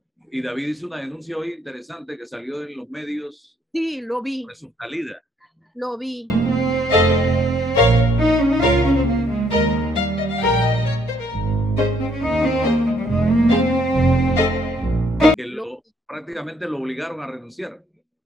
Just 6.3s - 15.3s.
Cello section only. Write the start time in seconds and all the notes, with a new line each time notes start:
Already playing: A#3
6.48 C4
8.19 D#4
8.41 C#4
8.52 D#4
8.62 F4
8.84 C#4
8.96 C4
9.06 A#3
9.29 G#3
9.51 G#3
9.97 G3
11.78 C#4
12.01 C4
12.11 C#4
12.22 D#4
12.44 C4
12.65 A#3
12.86 G#3
12.98 G3
13.08 G#3
13.30 A#3
13.51 C4
15.23 D#4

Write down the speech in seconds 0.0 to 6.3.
y David hizo una denuncia hoy interesante que salió en los medios. Sí, lo vi. Por su salida. Lo vi.